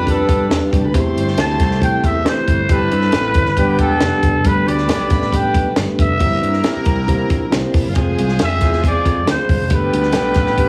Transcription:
Already playing: picked electric bass F2, horn section G3 D4 B4, tonewheel organ G3 B3 D4, violin section B4 B5
0.05 tine electric piano D4 G4 A#4, kick, closed hi-hat
0.10 trumpet A4, tine electric piano B4
0.29 picked electric bass G2, kick, closed hi-hat
0.49 picked electric bass E2, tine electric piano D4 G4 B4, snare, closed hi-hat
0.63 violin section F4 F5
0.70 picked electric bass C2, violin section G4 G5, kick, closed hi-hat
0.80 violin section A4 A5
0.84 picked electric bass D2, violin section B4 B5
0.93 picked electric bass E2, tine electric piano A3 C4 E4 G4 C5, tonewheel organ A3 C4 E4, horn section A3 G4 C5, violin section C5 C6, kick, closed hi-hat
1.16 picked electric bass G1, closed hi-hat
1.28 snare
1.36 picked electric bass D2, tine electric piano A3 C4 E4 G4 C5, trumpet A5, snare, closed hi-hat
1.60 picked electric bass C2, kick, snare, closed hi-hat
1.71 snare
1.79 tine electric piano A3 C4 E4 G4 C5, trumpet G5, kick, closed hi-hat
2.04 picked electric bass E2, trumpet E5, kick, closed hi-hat
2.24 picked electric bass E3, tine electric piano A3 C4 E4 G4 C5, trumpet C5, snare, closed hi-hat
2.48 picked electric bass G1, kick, closed hi-hat
2.68 picked electric bass G1, tonewheel organ G3 E4, tine electric piano C4 E4 G4, horn section C4 G4 E5, violin section A4 A5, trumpet B4, kick, closed hi-hat
2.91 picked electric bass G2, closed hi-hat
3.01 snare
3.12 picked electric bass A1, tine electric piano C4 E4 A4, snare, closed hi-hat
3.34 picked electric bass G1, kick, closed hi-hat
3.45 snare
3.56 picked electric bass G1, tine electric piano B3 D4 G4, horn section B3 G4 D5, tonewheel organ B3 D4, violin section G4 G5, kick, closed hi-hat
3.79 picked electric bass E1, trumpet A4, kick, closed hi-hat
4.01 picked electric bass F1, tine electric piano B3 D4 G4, snare, closed hi-hat
4.23 picked electric bass G1, kick, closed hi-hat
4.34 picked electric bass F1
4.44 picked electric bass G1, tonewheel organ G3 A3 B3, horn section G3 D4 B4, tine electric piano A3 B3 D4 G4 B4, violin section B4 B5, trumpet B4, kick, closed hi-hat
4.66 picked electric bass D2, trumpet D5, closed hi-hat
4.78 snare
4.88 picked electric bass B1, tine electric piano A3 B3 D4 G4 A4, trumpet D5, snare, closed hi-hat
4.94 tine electric piano B4
5.10 picked electric bass A1, kick, snare, closed hi-hat
5.22 snare
5.31 tine electric piano A3 B3 D4 G4 B4, kick, closed hi-hat
5.36 trumpet G5
5.54 picked electric bass B1, kick, closed hi-hat
5.75 picked electric bass G1, tine electric piano A3 B3 D4 G4 B4, snare, closed hi-hat
5.99 picked electric bass G1, trumpet E5, kick, closed hi-hat
6.09 picked electric bass F1
6.18 picked electric bass G1, tonewheel organ E3 A#3 C4, horn section G3 E4 A#4, tine electric piano A#3 C4 E4 G4 C5, violin section A#4 A#5, kick, closed hi-hat
6.42 picked electric bass G2, closed hi-hat
6.53 snare
6.62 tine electric piano A#3 C4 E4 G4 C5, snare, closed hi-hat
6.76 muted picked electric bass stroke
6.85 picked electric bass C2, kick, closed hi-hat
7.07 tine electric piano A#3 C4 E4 G4 C5, kick, closed hi-hat
7.30 picked electric bass A#1, kick, closed hi-hat
7.51 picked electric bass C2, tine electric piano A#3 C4 E4 G4 C5, snare, closed hi-hat
7.65 violin section C4 C5
7.71 picked electric bass F1, violin section D4 D5, kick, open hi-hat
7.81 violin section E4 E5
7.86 picked electric bass G1, violin section F4 F5
7.95 picked electric bass F1, horn section G#3 F4 C5, tonewheel organ G#3 C4 F4, tine electric piano C4 F4 G#4, violin section G#4 G#5, kick, closed hi-hat
8.18 picked electric bass C2, closed hi-hat
8.28 snare
8.39 picked electric bass F2, tine electric piano C4 F4 G4, snare, closed hi-hat
8.43 trumpet E5
8.61 picked electric bass E2, kick, snare, closed hi-hat
8.72 snare
8.83 tine electric piano C4 F4 G#4, kick, closed hi-hat
8.88 trumpet D5
9.05 picked electric bass F2, kick, closed hi-hat
9.27 picked electric bass D2, tine electric piano C4 F4 G#4, trumpet C5, snare, closed hi-hat
9.49 picked electric bass G1, kick, open hi-hat
9.60 picked electric bass F1
9.69 picked electric bass G1, tonewheel organ G3 A3 B3, tine electric piano A3 B3 D4 G4 B4, horn section B3 A4 D5, violin section G4 G5, kick, closed hi-hat
9.74 trumpet B4
9.93 picked electric bass D2, closed hi-hat
10.03 snare
10.12 picked electric bass B1, tine electric piano A3 B3 D4 G4 B4, snare, closed hi-hat
10.34 picked electric bass A1, kick, snare, closed hi-hat
10.46 snare
10.57 tine electric piano A3 B3 D4 G4 B4, kick, closed hi-hat

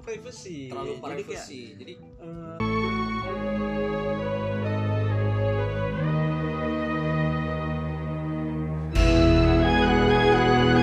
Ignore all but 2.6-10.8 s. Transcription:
Already playing: double bass section A1, cello section A2, viola section A4, violin section C#6
2.85 viola section F#4
3.28 double bass section G#1, cello section G#2, viola section G#4, violin section C#5
4.21 viola section B4
4.65 viola section A4, violin section D#5
5.11 viola section G#4, violin section C#5
5.59 viola section B4
6.05 double bass section D#2, cello section D#3, violin section B4, viola section D#5
8.93 double bass section E1, cello section E2, viola section B3 G#4, french horn section E4, violin section B4 F#5 E6, flute E5, concert bass drum, crash
9.63 french horn section G#4, flute G#5, violin section G#6
9.86 french horn section F#4, flute F#5, violin section F#6
10.08 french horn section G#4, flute G#5, violin section G#6
10.30 french horn section F#4, flute F#5, violin section F#6
10.76 french horn section G#4, flute G#5, violin section G#6

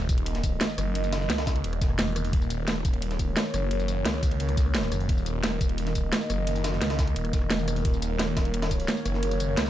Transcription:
Already playing: analog synth pad D#3 A#3 A#4 D#5, sub drop
0.09 detuned saw bass D#1, kick, closed hi-hat, ride, tambourine
0.18 closed hi-hat
0.26 closed hi-hat, ride
0.35 snare, closed hi-hat
0.44 kick, closed hi-hat, ride, tambourine
0.61 snare, closed hi-hat, ride
0.69 snare, tambourine
0.78 detuned saw bass F#1, cross-stick, closed hi-hat, ride, tambourine
0.95 closed hi-hat, ride
1.04 ride, tambourine
1.12 snare, closed hi-hat, ride, tambourine
1.21 snare
1.30 detuned saw bass C#2, snare, closed hi-hat, ride
1.38 snare, ride
1.47 kick, snare, closed hi-hat, ride, tambourine
1.56 closed hi-hat
1.64 detuned saw bass D#1, closed hi-hat, ride
1.73 cross-stick, closed hi-hat
1.81 detuned saw bass E1, kick, snare, closed hi-hat, ride, tambourine
1.90 cross-stick
1.99 snare, closed hi-hat, ride
2.07 tambourine
2.16 cross-stick, closed hi-hat, ride, tambourine
2.25 ride
2.33 detuned saw bass D#1, analog synth pad C#5, kick, closed hi-hat, ride
2.42 tambourine
2.50 closed hi-hat, ride, tambourine
2.68 snare, closed hi-hat, ride
2.85 detuned saw bass D#1, kick, closed hi-hat, ride, tambourine
2.94 closed hi-hat
3.02 closed hi-hat, ride
3.11 snare, closed hi-hat
3.19 kick, closed hi-hat, ride, tambourine
3.37 snare, closed hi-hat, ride
3.45 snare, tambourine
3.54 detuned saw bass F#1, cross-stick, closed hi-hat, ride, tambourine
3.71 closed hi-hat, ride
3.80 ride, tambourine
3.88 closed hi-hat, ride, tambourine
4.05 detuned saw bass C#2, snare, closed hi-hat, ride
4.14 snare
4.23 kick, closed hi-hat, ride, tambourine
4.31 closed hi-hat
4.40 detuned saw bass C#2, closed hi-hat, ride
4.49 cross-stick, closed hi-hat, ride
4.57 kick, snare, closed hi-hat, ride, tambourine
4.66 cross-stick
4.75 snare, closed hi-hat, ride
4.83 snare, tambourine
4.92 detuned saw bass F#1, cross-stick, closed hi-hat, ride, tambourine
5.00 ride
5.09 detuned saw bass D#1, analog synth pad D#5, kick, closed hi-hat, ride
5.18 tambourine
5.26 closed hi-hat, ride, tambourine
5.43 snare, closed hi-hat, ride
5.61 detuned saw bass D#1, kick, closed hi-hat, ride, tambourine
5.69 closed hi-hat
5.78 closed hi-hat, ride
5.87 snare, closed hi-hat
5.95 kick, closed hi-hat, ride, tambourine
6.12 snare, closed hi-hat, ride
6.21 snare, tambourine
6.30 detuned saw bass F#1, cross-stick, closed hi-hat, ride, tambourine
6.47 closed hi-hat, ride
6.56 ride, tambourine
6.64 snare, closed hi-hat, ride, tambourine
6.73 snare
6.82 detuned saw bass C#2, snare, closed hi-hat, ride
6.90 snare, ride
6.99 kick, snare, closed hi-hat, ride, tambourine
7.07 closed hi-hat
7.16 detuned saw bass D#1, closed hi-hat, ride
7.25 cross-stick, closed hi-hat
7.33 detuned saw bass E1, kick, snare, closed hi-hat, ride, tambourine
7.42 cross-stick
7.50 snare, closed hi-hat, ride
7.59 tambourine
7.68 cross-stick, closed hi-hat, ride, tambourine
7.76 ride
7.85 detuned saw bass D#1, analog synth pad C#5, kick, closed hi-hat, ride
7.94 tambourine
8.02 closed hi-hat, ride, tambourine
8.19 snare, closed hi-hat, ride
8.37 detuned saw bass D#1, kick, snare, closed hi-hat, ride, tambourine
8.45 closed hi-hat
8.54 closed hi-hat, ride
8.62 snare, closed hi-hat, ride
8.71 kick, snare, closed hi-hat, tambourine
8.80 ride
8.88 snare, closed hi-hat, ride
8.97 tambourine
9.06 detuned saw bass F#1, cross-stick, closed hi-hat, ride, tambourine
9.14 snare
9.23 closed hi-hat, ride
9.31 closed hi-hat, ride, tambourine
9.40 closed hi-hat, ride, tambourine
9.49 cross-stick
9.57 detuned saw bass C#2, snare, closed hi-hat, ride
9.66 snare, tambourine

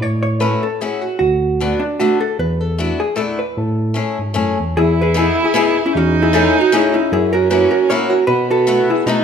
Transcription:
0.01 tine electric piano A2, hollow-body jazz guitar C#5
0.23 hollow-body jazz guitar C#5
0.40 steel-string acoustic guitar A3 C#4 E4 F#4, hollow-body jazz guitar B4
0.63 hollow-body jazz guitar A4
0.81 steel-string acoustic guitar A3 C#4 E4 F#4, hollow-body jazz guitar G#4
1.01 hollow-body jazz guitar F#4
1.19 tine electric piano D2, hollow-body jazz guitar F#4
1.60 steel-string acoustic guitar A3 B3 D4 F#4
1.80 hollow-body jazz guitar D4
2.00 steel-string acoustic guitar A3 B3 D4 F#4, hollow-body jazz guitar F#4
2.20 hollow-body jazz guitar A4
2.39 tine electric piano E2, hollow-body jazz guitar B4
2.61 hollow-body jazz guitar A4
2.78 steel-string acoustic guitar A3 B3 D4 E4, hollow-body jazz guitar F#4
3.00 hollow-body jazz guitar G#4
3.16 steel-string acoustic guitar A3 B3 D4 E4, hollow-body jazz guitar A4
3.39 hollow-body jazz guitar B4
3.57 tine electric piano A2, hollow-body jazz guitar A4
3.94 steel-string acoustic guitar A3 C#4 E4 G#4
4.19 tine electric piano G#2
4.34 tine electric piano F#2, steel-string acoustic guitar A3 C#4 E4 G#4
4.59 tine electric piano E2
4.77 tine electric piano E2, violin E4, hollow-body jazz guitar E4 G#4
5.01 hollow-body jazz guitar G#4 B4
5.14 steel-string acoustic guitar B3 D#4 E4 G#4, hollow-body jazz guitar A4
5.19 hollow-body jazz guitar E4
5.44 hollow-body jazz guitar E4 G#4
5.54 steel-string acoustic guitar B3 D#4 E4 G#4, hollow-body jazz guitar E4 G#4
5.86 hollow-body jazz guitar C#4 E4
5.93 tine electric piano E2, violin D#4
5.97 hollow-body jazz guitar C#4 F#4
6.22 hollow-body jazz guitar E4 G#4
6.33 steel-string acoustic guitar A3 C#4 E4 G#4, hollow-body jazz guitar E4 A4
6.60 hollow-body jazz guitar D#4 F#4
6.72 steel-string acoustic guitar A3 C#4 E4 G#4, hollow-body jazz guitar E4 G#4
6.94 hollow-body jazz guitar C#4 E4
7.12 tine electric piano F#2, violin C#4, hollow-body jazz guitar E4 G#4
7.33 hollow-body jazz guitar F#4 A#4
7.50 steel-string acoustic guitar A#3 C#4 E4 F#4, hollow-body jazz guitar F#4 B4
7.71 hollow-body jazz guitar F#4 A#4
7.89 steel-string acoustic guitar A#3 C#4 E4 F#4, hollow-body jazz guitar A#4 C#5
8.10 hollow-body jazz guitar F#4 A#4
8.27 tine electric piano B2, violin B3, hollow-body jazz guitar F#4 B4
8.50 hollow-body jazz guitar F#4 A4
8.67 steel-string acoustic guitar A3 B3 E4 F#4
8.90 hollow-body jazz guitar E4 G#4
9.06 tine electric piano B2, steel-string acoustic guitar A3 B3 D#4 F#4, hollow-body jazz guitar D#4 F#4, violin D#4

